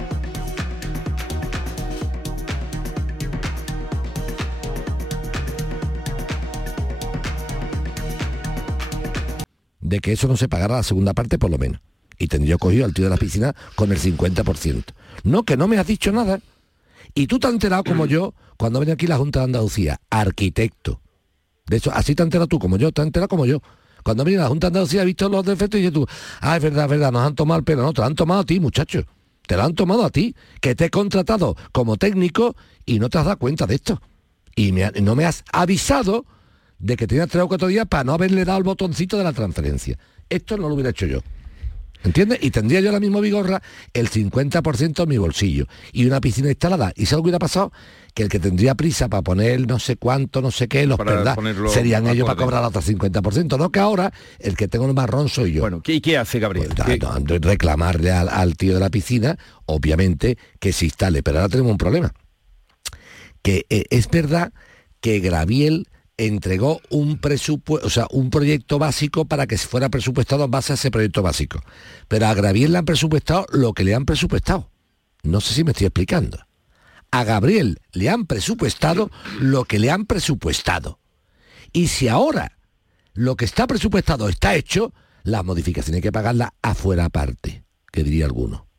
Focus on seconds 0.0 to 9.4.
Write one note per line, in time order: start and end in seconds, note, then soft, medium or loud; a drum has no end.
0.00 9.44 D#4 medium
0.00 2.09 F#4 loud
0.11 0.17 D#3 medium
0.11 kick loud
0.11 closed hi-hat medium
0.24 snare medium
0.24 low bongo medium
0.24 high woodblock medium
0.35 0.52 D#1 medium
0.35 0.43 D#3 medium
0.35 closed hi-hat medium
0.35 open hi-hat medium
0.35 low conga medium
0.35 shaker soft
0.47 low bongo soft
0.47 shaker soft
0.58 0.62 F3 medium
0.58 kick loud
0.58 snare loud
0.58 clap medium
0.58 closed hi-hat medium
0.71 low bongo medium
0.82 1.00 D#1 medium
0.82 0.88 D#3 medium
0.82 snare loud
0.82 closed hi-hat medium
0.82 high woodblock medium
0.95 snare soft
0.95 low bongo medium
0.95 low conga medium
0.95 shaker soft
1.06 1.15 D#3 medium
1.06 kick loud
1.06 closed hi-hat medium
1.18 clap medium
1.18 closed hi-hat soft
1.18 low bongo soft
1.18 shaker soft
1.30 1.39 D#2 loud
1.30 1.36 D#3 loud
1.30 snare loud
1.30 closed hi-hat medium
1.30 shaker soft
1.42 1.59 D#1 medium
1.42 snare soft
1.42 low bongo medium
1.42 high woodblock medium
1.42 shaker soft
1.54 1.57 F3 medium
1.54 kick loud
1.54 snare medium
1.54 clap medium
1.54 closed hi-hat medium
1.66 snare loud
1.66 closed hi-hat medium
1.66 low bongo medium
1.66 low conga loud
1.66 shaker medium
1.77 1.95 D#1 loud
1.77 1.86 D#3 medium
1.77 snare loud
1.77 closed hi-hat medium
1.77 shaker medium
1.90 snare loud
1.90 closed hi-hat medium
1.90 low bongo soft
1.96 snare loud
1.96 closed hi-hat medium
2.01 2.07 D#3 medium
2.01 9.44 F#5 medium
2.01 kick loud
2.01 closed hi-hat medium
2.06 9.44 A#4 loud
2.14 low bongo medium
2.25 2.43 D#1 loud
2.25 2.34 D#3 medium
2.25 closed hi-hat medium
2.25 shaker soft
2.38 low bongo soft
2.38 shaker soft
2.49 2.55 C#3 loud
2.49 kick loud
2.49 snare loud
2.49 clap medium
2.49 closed hi-hat medium
2.49 high woodblock medium
2.61 snare soft
2.61 low bongo medium
2.72 2.91 D#1 medium
2.72 2.79 D#3 medium
2.72 closed hi-hat medium
2.85 closed hi-hat soft
2.85 low bongo medium
2.85 shaker soft
2.96 3.05 D#3 medium
2.96 kick loud
2.96 closed hi-hat medium
3.09 low bongo soft
3.09 high woodblock medium
3.20 3.30 D#1 medium
3.20 3.26 C#3 loud
3.20 closed hi-hat medium
3.20 shaker soft
3.33 3.50 D#1 medium
3.33 low bongo medium
3.33 low conga loud
3.44 3.50 D#3 medium
3.44 kick loud
3.44 snare loud
3.44 clap loud
3.44 closed hi-hat medium
3.57 low bongo medium
3.57 shaker medium
3.68 3.86 D#1 medium
3.68 3.77 D#3 medium
3.68 closed hi-hat medium
3.68 high woodblock medium
3.81 low bongo soft
3.92 3.98 C#3 loud
3.92 kick loud
3.92 closed hi-hat medium
4.04 snare medium
4.04 low bongo medium
4.16 4.33 D#1 loud
4.16 4.21 D#3 medium
4.16 closed hi-hat medium
4.16 open hi-hat medium
4.16 low conga medium
4.16 shaker soft
4.28 low bongo medium
4.28 high woodblock medium
4.28 shaker soft
4.39 4.48 D#3 medium
4.39 kick loud
4.39 snare loud
4.39 clap loud
4.39 closed hi-hat medium
4.52 low bongo soft
4.63 4.81 D#1 medium
4.63 4.69 C#3 loud
4.63 closed hi-hat medium
4.63 closed hi-hat loud
4.76 low bongo medium
4.76 shaker soft
4.87 4.93 D#3 medium
4.87 kick loud
4.87 closed hi-hat medium
4.87 high woodblock medium
5.00 low bongo medium
5.00 shaker soft
5.11 5.20 D#1 loud
5.11 5.20 D#3 medium
5.11 closed hi-hat medium
5.11 closed hi-hat loud
5.11 shaker soft
5.24 5.40 D#1 medium
5.24 low bongo soft
5.24 shaker soft
5.34 5.40 C#3 loud
5.34 kick loud
5.34 snare loud
5.34 clap medium
5.34 closed hi-hat medium
5.47 closed hi-hat soft
5.47 low bongo medium
5.47 low conga loud
5.47 high woodblock medium
5.47 shaker soft
5.58 5.76 D#1 medium
5.58 5.64 D#3 medium
5.58 closed hi-hat loud
5.58 closed hi-hat medium
5.58 shaker medium
5.71 low bongo medium
5.82 5.91 D#3 medium
5.82 kick loud
5.82 closed hi-hat loud
5.95 low bongo soft
6.06 6.24 D#1 loud
6.06 6.12 C#3 loud
6.06 closed hi-hat medium
6.06 high woodblock medium
6.06 shaker soft
6.19 low bongo medium
6.19 shaker soft
6.30 6.36 D#3 medium
6.30 kick loud
6.30 snare loud
6.30 clap medium
6.30 closed hi-hat medium
6.42 snare soft
6.42 low bongo medium
6.54 6.71 D#1 medium
6.54 6.62 D#3 medium
6.54 closed hi-hat medium
6.54 closed hi-hat loud
6.66 closed hi-hat soft
6.66 low bongo soft
6.66 high woodblock medium
6.66 shaker soft
6.78 6.83 C#3 loud
6.78 kick loud
6.78 closed hi-hat medium
6.90 low bongo medium
7.01 7.11 D#1 loud
7.01 7.07 D#3 medium
7.01 closed hi-hat medium
7.01 closed hi-hat loud
7.01 shaker soft
7.14 7.31 D#1 medium
7.14 low bongo medium
7.14 low conga loud
7.24 7.34 D#3 medium
7.24 kick loud
7.24 snare loud
7.24 clap loud
7.24 closed hi-hat medium
7.24 high woodblock medium
7.38 low bongo soft
7.38 shaker soft
7.49 7.67 D#1 loud
7.49 7.55 C#3 loud
7.49 closed hi-hat medium
7.49 closed hi-hat loud
7.62 low bongo medium
7.73 7.79 D#3 medium
7.73 kick loud
7.73 closed hi-hat loud
7.85 snare medium
7.85 low bongo medium
7.85 high woodblock medium
7.96 8.14 D#1 loud
7.96 8.05 D#3 medium
7.96 closed hi-hat medium
7.96 open hi-hat medium
7.96 low conga medium
7.96 shaker soft
8.09 low bongo soft
8.09 shaker soft
8.20 8.26 C#3 loud
8.20 kick loud
8.20 snare loud
8.20 clap medium
8.20 closed hi-hat medium
8.33 low bongo medium
8.44 8.62 D#1 medium
8.44 8.50 D#3 medium
8.44 closed hi-hat medium
8.44 high woodblock medium
8.57 low bongo medium
8.57 low conga medium
8.57 shaker soft
8.68 8.77 D#3 medium
8.68 kick loud
8.68 closed hi-hat medium
8.81 clap medium
8.81 low bongo soft
8.81 shaker soft
8.92 9.01 D#1 loud
8.92 8.95 D#3 medium
8.92 closed hi-hat medium
8.92 closed hi-hat loud
8.92 shaker soft
9.05 9.21 D#1 medium
9.05 low bongo medium
9.05 high woodblock medium
9.05 shaker soft
9.16 9.21 D#3 medium
9.16 kick loud
9.16 snare loud
9.16 clap medium
9.16 closed hi-hat medium
9.28 9.36 D#3 medium
9.28 closed hi-hat soft
9.28 low bongo medium
9.28 low conga medium
9.28 shaker soft
9.39 9.44 D#1 loud
9.39 9.44 D#3 loud
9.39 closed hi-hat medium
9.39 closed hi-hat loud
9.39 shaker soft